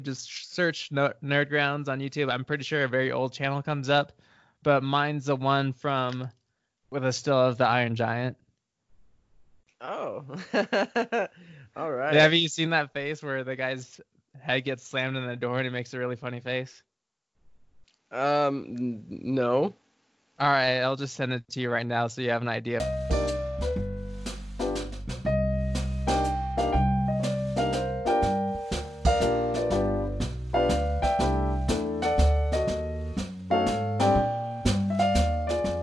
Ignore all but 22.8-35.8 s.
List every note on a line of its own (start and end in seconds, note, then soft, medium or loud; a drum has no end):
22.80 23.56 C2 medium
22.80 23.12 D#5 medium
23.10 23.25 A#3 soft
23.10 23.25 D4 soft
23.10 23.25 D#4 soft
23.10 23.25 G4 soft
23.10 23.62 D5 medium
23.10 kick medium
23.10 ride medium
23.27 hi-hat pedal soft
23.58 23.74 D2 medium
23.58 24.23 B4 medium
23.58 snare soft
23.76 25.05 G1 medium
23.76 brush sweep soft
23.76 kick soft
24.26 snare soft
24.26 hi-hat pedal soft
24.59 24.74 B3 medium
24.59 24.74 D4 medium
24.59 24.74 F4 soft
24.59 24.74 G4 medium
24.59 snare soft
24.75 snare medium
24.75 hi-hat pedal soft
24.92 snare soft
25.07 25.23 B1 medium
25.07 snare soft
25.25 26.70 C2 medium
25.25 26.04 D#5 medium
25.25 brush sweep soft
25.25 kick soft
25.75 snare medium
25.75 hi-hat pedal soft
26.07 26.22 A#3 soft
26.07 26.22 D4 medium
26.07 26.22 D#4 medium
26.07 26.23 G4 medium
26.07 26.54 G5 medium
26.07 snare medium
26.07 ride medium
26.24 hi-hat pedal soft
26.57 26.72 A#3 medium
26.57 26.72 D4 soft
26.57 26.72 D#4 soft
26.57 26.72 G4 medium
26.57 26.74 F5 medium
26.57 snare soft
26.73 28.02 C2 medium
26.73 27.07 G5 medium
26.73 brush sweep soft
26.73 kick soft
27.08 27.18 D#5 medium
27.20 27.24 C#5 soft
27.20 27.74 D5 medium
27.20 snare medium
27.20 hi-hat pedal soft
27.56 27.71 A#3 soft
27.56 27.71 D4 soft
27.56 27.71 D#4 soft
27.56 27.72 G4 medium
27.56 28.07 A#4 medium
27.56 28.03 F5 medium
27.56 snare soft
27.72 28.12 C5 medium
27.72 snare soft
27.72 hi-hat pedal soft
28.05 28.20 A#3 medium
28.05 28.20 D4 soft
28.05 28.21 F4 soft
28.05 28.21 G4 soft
28.05 29.02 A#4 medium
28.05 29.02 D5 medium
28.05 29.02 G5 medium
28.05 muted upright bass stroke soft
28.05 snare soft
28.22 28.53 G2 medium
28.22 brush sweep soft
28.22 kick soft
28.22 snare soft
28.54 muted upright bass stroke soft
28.71 29.20 D2 medium
28.71 kick soft
28.71 snare medium
28.71 hi-hat pedal medium
29.05 29.68 A#4 medium
29.05 29.54 D5 medium
29.05 29.52 F5 loud
29.05 kick medium
29.05 ride medium
29.20 29.69 A#1 medium
29.20 29.71 A#3 medium
29.20 29.70 D4 soft
29.20 29.55 F4 medium
29.20 29.71 G4 medium
29.20 hi-hat pedal medium
29.54 29.70 F4 soft
29.54 30.18 B4 soft
29.54 30.17 D5 medium
29.54 snare soft
29.70 30.19 G1 medium
29.70 30.01 B3 medium
29.70 30.01 D4 medium
29.70 30.01 F4 medium
29.70 30.01 G4 medium
29.70 brush sweep soft
29.70 kick soft
29.70 snare soft
30.20 30.68 B1 medium
30.20 kick soft
30.20 snare soft
30.53 30.68 B3 medium
30.53 30.68 D4 medium
30.53 30.69 F4 medium
30.53 30.69 G4 medium
30.53 31.16 B4 medium
30.53 31.02 D5 medium
30.53 31.00 F5 loud
30.69 31.00 D2 medium
30.69 kick soft
30.69 snare medium
30.69 hi-hat pedal medium
31.02 31.98 D5 medium
31.02 31.98 E5 medium
31.02 31.98 G5 medium
31.02 muted upright bass stroke soft
31.02 kick soft
31.02 snare soft
31.19 31.67 C2 medium
31.19 31.49 A3 medium
31.19 31.49 D4 medium
31.19 31.50 E4 medium
31.19 31.50 G4 medium
31.19 brush sweep soft
31.19 kick soft
31.19 snare soft
31.68 32.17 E2 medium
31.68 31.99 A3 medium
31.68 31.99 D4 medium
31.68 31.99 E4 medium
31.68 31.99 A4 medium
31.68 kick soft
31.68 snare medium
31.68 hi-hat pedal medium
32.02 32.53 A4 medium
32.02 32.65 D5 medium
32.02 32.53 F#5 loud
32.02 snare soft
32.18 32.66 D2 medium
32.18 kick soft
32.18 snare medium
32.18 hi-hat pedal medium
32.52 33.15 F#4 soft
32.52 33.15 A4 soft
32.52 33.14 D#5 medium
32.52 snare soft
32.67 33.16 D#2 medium
32.67 brush sweep soft
32.67 kick soft
32.67 snare soft
33.17 33.65 F#2 medium
33.17 kick soft
33.17 snare soft
33.50 33.65 A3 medium
33.50 33.65 C#4 soft
33.50 33.66 D#4 soft
33.50 33.65 F#4 medium
33.50 34.14 A4 medium
33.50 34.14 C#5 medium
33.50 34.02 F5 loud
33.66 34.15 G#2 medium
33.66 kick soft
33.66 snare medium
33.66 hi-hat pedal soft
33.99 34.14 G3 medium
33.99 34.15 C4 medium
33.99 34.15 D4 medium
33.99 34.15 G4 medium
33.99 34.87 D5 medium
33.99 34.93 G5 medium
33.99 snare medium
33.99 ride medium
34.15 34.64 A#2 medium
34.15 brush sweep medium
34.65 35.13 G2 medium
34.65 kick soft
34.65 snare medium
34.65 hi-hat pedal soft
34.90 34.99 E5 medium
34.99 35.46 D5 medium
34.99 35.50 F5 loud
34.99 snare soft
35.15 35.63 D#2 medium
35.15 kick soft
35.15 snare medium
35.15 hi-hat pedal medium
35.47 35.82 F4 soft
35.47 35.82 G#4 soft
35.47 35.82 D5 medium
35.47 snare soft
35.64 35.82 F2 medium
35.64 brush sweep soft
35.64 kick soft
35.64 snare soft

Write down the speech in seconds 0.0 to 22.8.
Just search no- Nerdgrounds on YouTube. I'm pretty sure a very old channel comes up, but mine's the one from with a still of the Iron Giant. Oh, all right. Have you seen that face where the guy's head gets slammed in the door and he makes a really funny face? Um, no. All right, I'll just send it to you right now so you have an idea